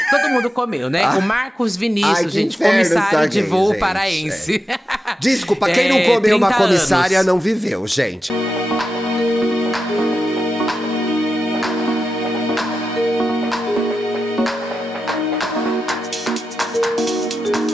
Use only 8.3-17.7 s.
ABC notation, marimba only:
X:1
M:4/4
L:1/16
Q:"Swing 16ths" 1/4=127
K:Ebm
V:1 name="Marimba"
z6 z B z4 z A E E | z6 z E4 z4 z | z6 z B z4 z A z2 | z3 d z12 |
z6 z B z4 z A E E |]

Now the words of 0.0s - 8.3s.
Todo mundo comeu, né? o Marcos Vinícius, Ai, gente, comissário de voo gente, paraense. Desculpa, quem É, não comeu uma 30 comissária anos. não viveu, gente.